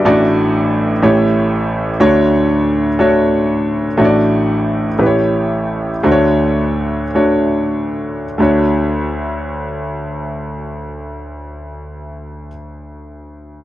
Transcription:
X:1
M:6/8
L:1/8
Q:3/8=56
K:D
V:1 name="Grand piano"
[A,DFd]3 [A,EGc]3 | [A,DFc]3 [A,DFc]3 | [A,DFcd]3 [A,EGBc]3 | [A,DF=c^c]3 [A,DFc]3 |
[A,DFc]6- | [A,DFc]6 |]
V:2 name="Grand piano" clef=bass
[A,,,A,,]3 [A,,,A,,]3 | [D,,D,]6 | [A,,,A,,]3 [A,,,A,,]3 | [D,,D,]6 |
D,,6- | D,,6 |]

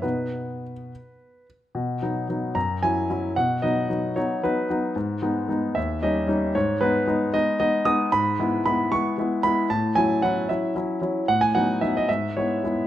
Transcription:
X:1
M:6/8
L:1/16
Q:3/8=75
K:B
V:1 name="Grand piano"
B8- B2 z2 | z6 a2 g4 | f2 d4 c2 B4 | z6 e2 d4 |
c2 B4 d2 d2 d'2 | [K:E] b4 b2 c'4 b2 | a2 g2 f2 e2 z4 | f g f2 e d e2 c4 |]
V:2 name="Grand piano"
[B,,B,D]6 z6 | B,,2 [F,B,D]2 [F,B,D]2 F,,2 [F,CE]2 [F,CE]2 | B,,2 [F,B,D]2 [F,B,D]2 [F,B,D]2 [F,B,D]2 [F,B,D]2 | G,,2 [G,B,D]2 [G,B,D]2 D,,2 [=G,CD]2 [G,CD]2 |
G,,2 [G,B,D]2 [G,B,D]2 [G,B,D]2 [G,B,D]2 [G,B,D]2 | [K:E] G,,2 [G,B,E]2 [G,B,E]2 [G,B,E]2 [G,B,E]2 [G,B,E]2 | A,,2 [F,CE]2 [F,CE]2 [F,CE]2 [F,CE]2 [F,CE]2 | A,,2 [F,B,D]2 [F,B,D]2 G,,2 [G,B,E]2 [G,B,E]2 |]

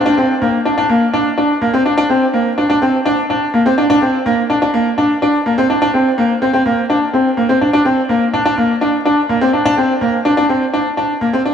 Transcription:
X:1
M:4/4
L:1/16
Q:1/4=125
K:Bb
V:1 name="Grand piano"
D C2 B,2 D D B,2 D2 D2 B, C D | D C2 B,2 D D C2 D2 D2 B, C D | D C2 B,2 D D B,2 D2 D2 B, C D | D C2 B,2 C C B,2 D2 C2 B, C D |
D C2 B,2 D D B,2 D2 D2 B, C D | D C2 B,2 D D C2 D2 D2 B, C D |]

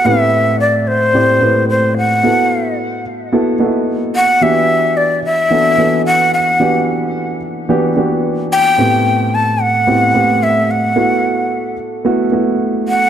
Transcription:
X:1
M:4/4
L:1/8
Q:"Swing 16ths" 1/4=110
K:Em
V:1 name="Shakuhachi"
e2 d c3 c f- | f2 z4 z f | e2 d e3 f f- | f2 z4 z g- |
g2 a f3 e f- | f3 z4 f |]
V:2 name="Grand piano"
[A,,B,CEGB]3 z [A,,CEGd] [A,,CEGB]2 z | [B,EFA]3 z [B,EFA] [B,^DEFA]2 z | [E,B,DFG]3 z [E,B,DFA] [E,B,DFA]2 z | [E,B,DFG]3 z [E,B,DFG] [E,B,DFG]2 z |
[A,,B,CEG]3 z [A,,B,CEG] [A,,B,CEG]2 z | [A,B,EF]3 z [A,B,EF] [A,B,EF]2 z |]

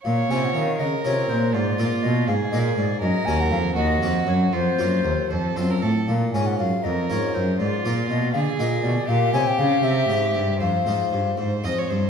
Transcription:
X:1
M:6/8
L:1/16
Q:3/8=80
K:Bbm
V:1 name="Flute"
f2 a g f2 e2 d2 c2 | =d4 e2 f2 e2 d2 | e2 a g f2 e4 d2 | c6 z6 |
f2 a g f2 e2 d2 c2 | =d4 e2 f2 e2 d2 | [K:Fm] f2 a g f2 =e6 | f6 z6 |]
V:2 name="Violin"
d6 B6 | F6 A6 | B6 G6 | F6 =A2 c B A2 |
z6 B6 | F6 A6 | [K:Fm] G12 | c6 c2 e d c2 |]
V:3 name="Harpsichord"
z2 [DFB]6 [DFB]4 | z2 [B,FB]6 [B,FB]4 | z2 [B,GB]4 z2 [B,GB]4 | z2 [B,FB]4 z2 [CF=A]4 |
z2 [DFB]6 [DFB]4 | z2 [B,FB]6 [B,FB]4 | [K:Fm] z2 [Gd]4 z2 [Gc]4 | z2 [A,Fc]6 [A,Fc]4 |]
V:4 name="Harpsichord" clef=bass
B,,2 C,2 E,2 D,2 C,2 B,,2 | A,,2 B,,2 _C,2 A,,2 B,,2 A,,2 | G,,2 E,,2 F,,2 E,,2 F,,2 G,,2 | F,,2 G,,2 E,,2 F,,2 G,,2 =A,,2 |
B,,2 A,,2 G,,2 F,,2 A,,2 G,,2 | A,,2 B,,2 _C,2 =D,2 B,,2 C,2 | [K:Fm] B,,2 C,2 D,2 C,2 A,,2 G,,2 | F,,2 A,,2 G,,2 A,,2 F,,2 G,,2 |]
V:5 name="Cello" clef=bass
B,,2 C,2 E,2 D,2 C,2 B,,2 | A,,2 B,,2 _C,2 A,,2 B,,2 A,,2 | G,,2 E,,2 F,,2 E,,2 F,,2 G,,2 | F,,2 G,,2 E,,2 F,,2 G,,2 =A,,2 |
B,,2 A,,2 G,,2 F,,2 A,,2 G,,2 | A,,2 B,,2 _C,2 =D,2 B,,2 C,2 | [K:Fm] B,,2 C,2 D,2 C,2 A,,2 G,,2 | F,,2 A,,2 G,,2 A,,2 F,,2 G,,2 |]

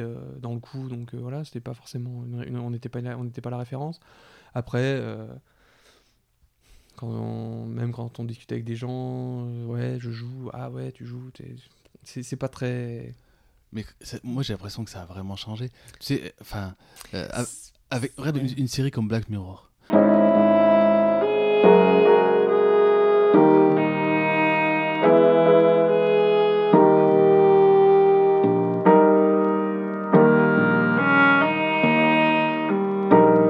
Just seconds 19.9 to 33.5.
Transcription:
X:1
M:4/4
L:1/16
Q:1/4=70
K:D#phr
V:1 name="Viola"
E6 G6 G4 | =G2 D6 E4 ^G4 | =G12 z4 | A,4 C2 D6 =G,4 |]
V:2 name="Upright piano"
[CEd]6- [CEd] z [G,FA]2 [G,FA]6 | [=G,DA]6- [G,DA] z [^G,EB]2 [G,EB]6 | [=G,DA]6- [G,DA] z3 [G,DA]6 | [=G,DA]6- [G,DA] z6 z [G,DA]2 |]
V:3 name="Upright piano" clef=bass
[G,,,G,,]8 [F,,,F,,]8 | [D,,D,]8 [E,,E,]8 | [D,,D,]16 | [D,,D,]16 |]
V:4 name="Fretless electric bass" clef=bass
G,,2 G,,6 F,,2 z6 | D,,2 A,,,6 E,,2 z6 | D,,2 A,,,6 A,,,2 z6 | D,,2 A,,,6 D,,6 A,,,2 |]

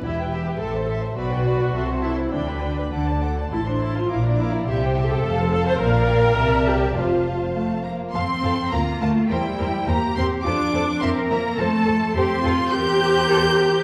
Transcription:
X:1
M:2/4
L:1/16
Q:1/4=104
K:G
V:1 name="Violin section"
b g b g c' a c' a | b g b g c' a c' a | b g b g d' a d' a | [K:F] c' a c' a d' b d' b |
c' g c' g a f a f | f2 g2 a4 | a4 a2 b2 | c'4 b2 a2 |
g4 b2 c'2 | d'4 c'2 b2 | a4 c'4 | g'8 |]
V:2 name="Violin section"
[Ge] [Bg] [Ge] [Bg] [Ae] c [Ae] c | [Bd] [Bd] [Bd] [Bd] [Ae] c [Ae] c | [dg] [Bb] [dg] [Bb] [Af] [da] [Af] [da] | [K:F] [Aa] [cc'] [Aa] [cc'] [Bf] d [Bf] d |
[Ge] [cg] [Ge] [cg] [Af] [ca] [Af] [ca] | [df]4 [de]4 | [cf]6- [cf] z | [Af]2 [Af]2 [Bf]2 [Bf]2 |
[Bc]2 [Bc]2 [Bc]2 [Bc]2 | [Ac]2 [Ac]2 [Be]2 [Be]2 | [Ac]2 [Ac]2 [Ac]2 [Ac]2 | [Bc]8 |]
V:3 name="Viola section"
E2 G2 A2 z2 | F6 E2 | D4 z4 | [K:F] E D E F E D E2 |
G3 A3 A c | B6 G2 | F4 A,2 B,2 | C4 B,2 A,2 |
G,4 B,2 C2 | D4 C2 B,2 | A,4 C4 | G8 |]
V:4 name="Cello section" clef=bass
E,,4 A,,4 | B,,4 C,4 | D,4 D,4 | [K:F] A,,4 B,,4 |
C,4 F,,4 | B,,4 C,4 | F,,6 z2 | z4 F4 |
E4 G4 | F2 A2 B4 | A4 G2 F2 | G4 A2 G2 |]
V:5 name="Double bass section" clef=bass
E,,,4 A,,,4 | B,,,4 C,,4 | D,,4 D,,4 | [K:F] A,,,4 B,,,4 |
C,,4 F,,,4 | B,,,4 C,,4 | F,,,6 z2 | F,,2 F,,2 D,,2 D,,2 |
E,,2 E,,2 E,,2 E,,2 | F,,2 F,,2 F,,2 F,,2 | F,,2 F,,2 F,,2 F,,2 | E,,8 |]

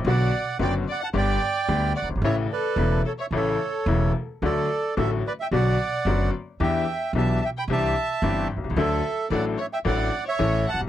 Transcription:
X:1
M:4/4
L:1/16
Q:1/4=110
K:D
V:1 name="Bandoneon"
[df]4 [dg]2 [df] [fa] [dg]6 [df]2 | [ce]2 [Bd]4 [Ac] [ce] [Ac]6 z2 | [Ad]4 [Ae]2 [Bd] [eg] [df]6 z2 | [eg]4 [ea]2 [eg] [gb] [ea]6 z2 |
[Ae]4 [df]2 [ce] [eg] [df]3 [ce]3 [fa]2 |]
V:2 name="Violin section"
d4 d2 d f d6 d2 | c2 A4 A c A6 z2 | A4 A2 B e d6 z2 | e4 e2 e g e6 z2 |
A4 d2 c e d3 c3 f2 |]
V:3 name="Upright piano" clef=bass
[B,,,B,,D,F,B,F]2 z2 [F,,,F,,D,F,B,F]2 z2 [G,,,G,,D,G,B,G]2 z2 [D,,D,G,B,G]2 z/2 F,,,/2 G,,,/2 ^G,,,/2 | [A,,,A,,C,E,A,E]2 z2 [E,,,E,,C,E,A,E]2 z2 [A,,,A,,C,E,A,E]2 z2 [E,,,E,,C,E,A,E]2 z2 | [D,,D,F,A,F]2 z2 [A,,,A,,D,F,A,F]2 z2 [B,,,B,,D,F,B,F]2 z2 [F,,,F,,D,F,B,F]2 z2 | [E,,E,B,DG]2 z2 [B,,,B,,E,B,DG]2 z2 [=C,,=C,E,=CDG]2 z2 [G,,,G,,E,CDG]2 z/2 B,,,/2 C,,/2 ^C,,/2 |
[D,,D,F,A,DA]2 z2 [A,,,A,,F,A,DA]2 z2 [A,,,A,,F,A,DA]2 z2 [A,,,A,,E,A,CA]2 z/2 B,,,/2 =C,,/2 z/2 |]
V:4 name="Upright bass" clef=bass
B,,,3/2 z2 z/2 F,,,3/2 z2 z/2 G,,,3/2 z2 z/2 D,,3/2 z F,,,/2 G,,,/2 ^G,,,/2 | A,,,3/2 z2 z/2 E,,,3/2 z2 z/2 A,,,3/2 z2 z/2 E,,,3/2 z2 z/2 | D,,3/2 z2 z/2 A,,,3/2 z2 z/2 B,,,3/2 z2 z/2 F,,,3/2 z2 z/2 | E,,3/2 z2 z/2 B,,,3/2 z2 z/2 =C,,3/2 z2 z/2 G,,,3/2 z B,,,/2 C,,/2 ^C,,/2 |
D,,3/2 z2 z/2 A,,,3/2 z2 z/2 A,,,3/2 z2 z/2 A,,,3/2 z B,,,/2 =C,,/2 z/2 |]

